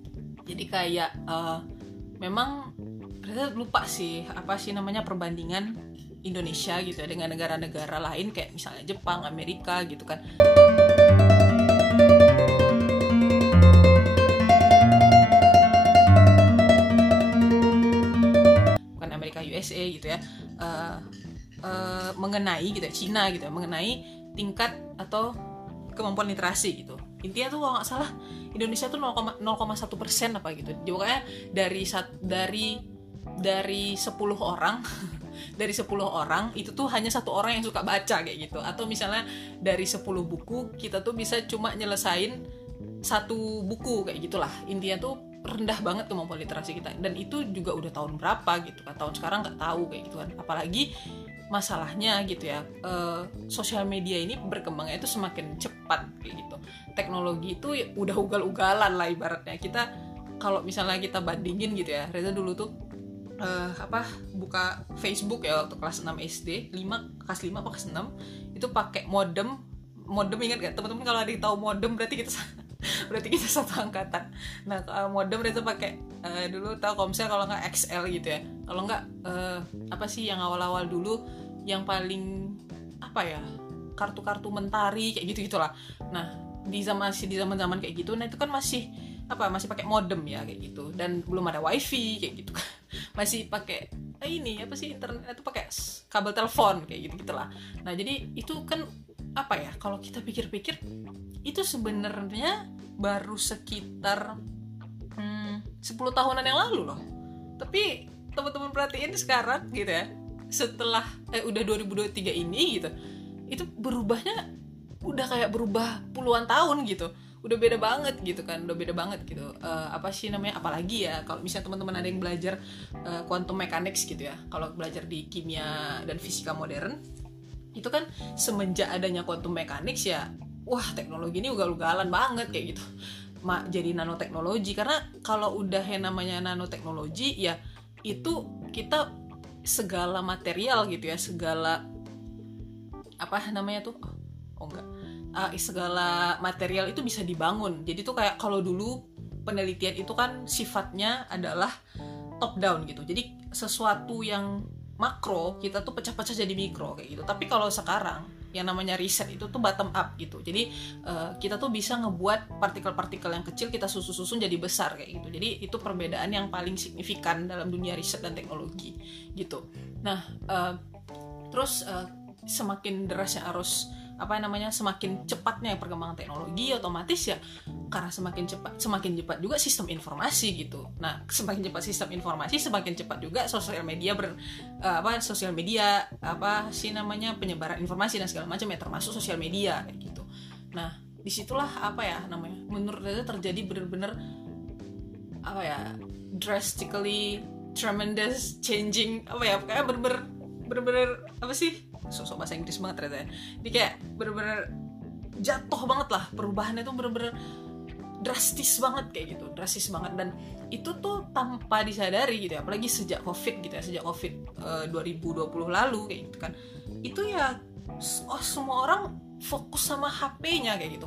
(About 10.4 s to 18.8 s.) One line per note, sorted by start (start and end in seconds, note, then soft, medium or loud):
10.40 10.67 A3 soft
10.44 10.55 D5 medium
10.56 10.67 D5 medium
10.68 11.05 A3 soft
10.78 10.88 D5 medium
10.89 10.97 D5 medium
10.98 11.08 D5 medium
11.08 11.47 G2 medium
11.19 11.28 E5 medium
11.30 11.39 E5 medium
11.40 11.49 E5 medium
11.49 11.89 A#3 medium
11.59 11.68 E5 medium
11.69 11.78 E5 loud
11.79 11.89 E5 loud
11.90 12.26 A#3 medium
11.99 12.08 D5 medium
12.09 12.19 D5 medium
12.20 12.29 D5 medium
12.28 12.67 C3 medium
12.38 12.47 C5 medium
12.48 12.58 C5 medium
12.59 12.69 C5 medium
12.69 13.08 A#3 medium
12.80 12.88 C5 medium
12.89 12.99 C5 medium
13.01 13.10 C5 medium
13.10 13.48 A#3 medium
13.21 13.29 C5 medium
13.30 13.40 C5 medium
13.41 13.52 C5 medium
13.52 13.96 F2 medium
13.62 13.72 C5 medium
13.73 13.83 C5 medium
13.84 13.96 C5 medium
13.95 14.39 A3 medium
14.06 14.16 C5 medium
14.17 14.27 C5 medium
14.29 14.40 C5 medium
14.40 14.79 A3 medium
14.49 14.59 F5 medium
14.60 14.70 F5 medium
14.71 14.82 F5 loud
14.81 15.22 A#2 medium
14.92 14.99 F5 medium
15.01 15.10 F5 medium
15.12 15.23 F5 medium
15.22 15.61 A3 medium
15.32 15.41 F5 medium
15.42 15.53 F5 medium
15.54 15.65 F5 loud
15.62 16.01 A3 soft
15.73 15.84 F5 medium
15.85 15.94 F5 medium
15.95 16.06 F5 medium
16.07 16.47 G2 medium
16.16 16.25 E5 medium
16.27 16.37 E5 medium
16.38 16.48 E5 medium
16.48 16.89 A#3 soft
16.59 16.68 E5 medium
16.69 16.77 E5 medium
16.78 16.89 E5 medium
16.90 17.31 A#3 medium
16.98 17.09 E5 medium
17.11 17.19 E5 medium
17.20 17.31 E5 medium
17.32 17.71 A#3 medium
17.41 17.49 A#4 medium
17.51 17.61 A#4 medium
17.62 17.72 A#4 medium
17.72 18.13 A#3 soft
17.83 17.91 A#4 medium
17.92 18.01 A#4 medium
18.03 18.14 A#4 medium
18.14 18.52 A#3 soft
18.23 18.33 D5 medium
18.34 18.44 D5 medium
18.45 18.56 D5 medium
18.56 18.77 G#2 medium
18.66 18.75 E5 medium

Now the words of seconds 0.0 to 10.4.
jadi kayak uh, memang Reza lupa sih apa sih namanya perbandingan Indonesia gitu ya dengan negara-negara lain kayak misalnya Jepang, Amerika gitu kan.